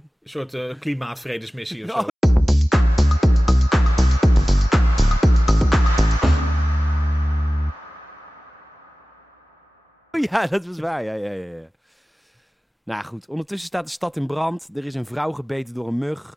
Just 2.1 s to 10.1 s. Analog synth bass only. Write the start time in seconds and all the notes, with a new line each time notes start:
2.36 D2
2.48 D2
2.98 D2
3.48 C2
3.98 C2
4.36 G1
4.48 G1
4.98 D1
5.48 A1
5.98 A1
6.23 D2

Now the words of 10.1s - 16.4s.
Oh ja, dat was waar. Ja, ja, ja, ja. Nou goed, ondertussen staat de stad in brand. Er is een vrouw gebeten door een mug.